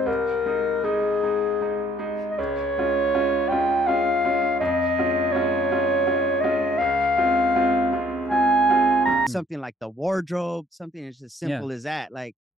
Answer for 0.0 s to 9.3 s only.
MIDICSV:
0, 0, Header, 1, 3, 480
1, 0, Start_track
1, 0, Tempo, 766284
1, 46, Time_signature, 3, 2, 24, 8
1, 1967, Tempo, 730816
1, 4367, Tempo, 758534
1, 5932, End_track
2, 0, Start_track
2, 0, Title_t, "Clarinet"
2, 0, Program_c, 0, 71
2, 45, Note_on_c, 0, 70, 72
2, 529, Note_on_c, 0, 68, 75
2, 538, Note_off_c, 0, 70, 0
2, 1247, Note_off_c, 0, 68, 0
2, 1446, Note_on_c, 0, 75, 54
2, 1493, Note_on_c, 0, 73, 75
2, 1503, Note_off_c, 0, 75, 0
2, 2196, Note_on_c, 0, 79, 74
2, 2206, Note_off_c, 0, 73, 0
2, 2446, Note_on_c, 0, 77, 72
2, 2456, Note_off_c, 0, 79, 0
2, 2922, Note_off_c, 0, 77, 0
2, 2926, Note_on_c, 0, 75, 75
2, 3400, Note_on_c, 0, 73, 80
2, 3410, Note_off_c, 0, 75, 0
2, 4114, Note_on_c, 0, 75, 81
2, 4124, Note_off_c, 0, 73, 0
2, 4358, Note_on_c, 0, 77, 79
2, 4368, Note_off_c, 0, 75, 0
2, 5155, Note_off_c, 0, 77, 0
2, 5318, Note_on_c, 0, 80, 86
2, 5776, Note_off_c, 0, 80, 0
2, 5799, Note_on_c, 0, 82, 88
2, 5932, Note_off_c, 0, 82, 0
2, 5932, End_track
3, 0, Start_track
3, 0, Title_t, "Grand piano"
3, 0, Program_c, 1, 0
3, 0, Control_c, 1, 64, 127
3, 0, Note_on_c, 1, 56, 39
3, 0, Note_on_c, 1, 63, 40
3, 37, Note_on_c, 1, 36, 48
3, 58, Control_c, 1, 64, 0
3, 63, Note_off_c, 1, 63, 0
3, 64, Note_off_c, 1, 56, 0
3, 155, Control_c, 1, 64, 127
3, 275, Note_off_c, 1, 36, 0
3, 286, Note_on_c, 1, 56, 38
3, 290, Note_on_c, 1, 63, 45
3, 503, Note_off_c, 1, 56, 0
3, 505, Note_off_c, 1, 63, 0
3, 524, Note_on_c, 1, 56, 42
3, 528, Note_on_c, 1, 63, 45
3, 741, Note_off_c, 1, 56, 0
3, 744, Note_off_c, 1, 63, 0
3, 771, Note_on_c, 1, 56, 40
3, 772, Note_on_c, 1, 63, 42
3, 984, Note_off_c, 1, 56, 0
3, 985, Note_off_c, 1, 63, 0
3, 1007, Note_on_c, 1, 56, 38
3, 1014, Note_on_c, 1, 63, 40
3, 1222, Note_off_c, 1, 56, 0
3, 1227, Note_off_c, 1, 63, 0
3, 1245, Note_on_c, 1, 56, 43
3, 1247, Note_on_c, 1, 63, 46
3, 1465, Note_off_c, 1, 56, 0
3, 1466, Note_off_c, 1, 63, 0
3, 1493, Note_on_c, 1, 37, 51
3, 1502, Control_c, 1, 64, 0
3, 1588, Control_c, 1, 64, 127
3, 1726, Note_off_c, 1, 37, 0
3, 1741, Note_on_c, 1, 56, 39
3, 1746, Note_on_c, 1, 61, 36
3, 1747, Note_on_c, 1, 65, 44
3, 1947, Note_off_c, 1, 56, 0
3, 1950, Note_off_c, 1, 61, 0
3, 1951, Note_off_c, 1, 65, 0
3, 1969, Note_on_c, 1, 56, 44
3, 1971, Note_on_c, 1, 61, 46
3, 1972, Note_on_c, 1, 65, 49
3, 2183, Note_off_c, 1, 56, 0
3, 2184, Note_off_c, 1, 61, 0
3, 2185, Note_off_c, 1, 65, 0
3, 2211, Note_on_c, 1, 56, 40
3, 2217, Note_on_c, 1, 61, 43
3, 2217, Note_on_c, 1, 65, 44
3, 2424, Note_off_c, 1, 56, 0
3, 2427, Note_off_c, 1, 61, 0
3, 2427, Note_off_c, 1, 65, 0
3, 2450, Note_on_c, 1, 56, 39
3, 2454, Note_on_c, 1, 61, 41
3, 2456, Note_on_c, 1, 65, 45
3, 2665, Note_off_c, 1, 56, 0
3, 2666, Note_off_c, 1, 61, 0
3, 2668, Note_off_c, 1, 65, 0
3, 2695, Note_on_c, 1, 61, 41
3, 2696, Note_on_c, 1, 56, 46
3, 2699, Note_on_c, 1, 65, 45
3, 2909, Note_off_c, 1, 56, 0
3, 2909, Note_off_c, 1, 61, 0
3, 2911, Note_off_c, 1, 65, 0
3, 2932, Note_on_c, 1, 41, 57
3, 2938, Control_c, 1, 64, 0
3, 3055, Control_c, 1, 64, 127
3, 3165, Note_off_c, 1, 41, 0
3, 3178, Note_on_c, 1, 56, 43
3, 3178, Note_on_c, 1, 61, 40
3, 3183, Note_on_c, 1, 65, 41
3, 3391, Note_off_c, 1, 56, 0
3, 3391, Note_off_c, 1, 61, 0
3, 3394, Note_off_c, 1, 65, 0
3, 3415, Note_on_c, 1, 56, 47
3, 3419, Note_on_c, 1, 61, 46
3, 3424, Note_on_c, 1, 65, 48
3, 3626, Note_off_c, 1, 56, 0
3, 3628, Note_off_c, 1, 61, 0
3, 3630, Note_off_c, 1, 65, 0
3, 3656, Note_on_c, 1, 56, 39
3, 3658, Note_on_c, 1, 61, 45
3, 3662, Note_on_c, 1, 65, 48
3, 3864, Note_off_c, 1, 56, 0
3, 3865, Note_off_c, 1, 61, 0
3, 3867, Note_off_c, 1, 65, 0
3, 3889, Note_on_c, 1, 56, 44
3, 3891, Note_on_c, 1, 61, 40
3, 3892, Note_on_c, 1, 65, 47
3, 4101, Note_off_c, 1, 56, 0
3, 4102, Note_off_c, 1, 61, 0
3, 4103, Note_off_c, 1, 65, 0
3, 4131, Note_on_c, 1, 56, 48
3, 4135, Note_on_c, 1, 61, 45
3, 4138, Note_on_c, 1, 65, 46
3, 4345, Note_off_c, 1, 56, 0
3, 4347, Note_off_c, 1, 61, 0
3, 4349, Note_off_c, 1, 65, 0
3, 4373, Control_c, 1, 64, 0
3, 4375, Note_on_c, 1, 37, 56
3, 4486, Control_c, 1, 64, 127
3, 4600, Note_off_c, 1, 37, 0
3, 4606, Note_on_c, 1, 56, 41
3, 4611, Note_on_c, 1, 65, 47
3, 4613, Note_on_c, 1, 60, 40
3, 4821, Note_off_c, 1, 56, 0
3, 4824, Note_off_c, 1, 65, 0
3, 4825, Note_off_c, 1, 60, 0
3, 4848, Note_on_c, 1, 56, 45
3, 4852, Note_on_c, 1, 60, 45
3, 4853, Note_on_c, 1, 65, 50
3, 5062, Note_off_c, 1, 56, 0
3, 5065, Note_off_c, 1, 60, 0
3, 5065, Note_off_c, 1, 65, 0
3, 5083, Note_on_c, 1, 56, 41
3, 5087, Note_on_c, 1, 60, 38
3, 5087, Note_on_c, 1, 65, 47
3, 5299, Note_off_c, 1, 56, 0
3, 5302, Note_off_c, 1, 60, 0
3, 5302, Note_off_c, 1, 65, 0
3, 5325, Note_on_c, 1, 56, 42
3, 5329, Note_on_c, 1, 60, 40
3, 5331, Note_on_c, 1, 65, 42
3, 5541, Note_off_c, 1, 56, 0
3, 5543, Note_off_c, 1, 60, 0
3, 5544, Note_off_c, 1, 65, 0
3, 5566, Note_on_c, 1, 56, 42
3, 5573, Note_on_c, 1, 60, 44
3, 5576, Note_on_c, 1, 65, 46
3, 5781, Note_off_c, 1, 56, 0
3, 5785, Note_off_c, 1, 60, 0
3, 5787, Note_off_c, 1, 65, 0
3, 5806, Note_on_c, 1, 34, 49
3, 5814, Control_c, 1, 64, 0
3, 5908, Control_c, 1, 64, 127
3, 5932, Note_off_c, 1, 34, 0
3, 5932, End_track
0, 0, End_of_file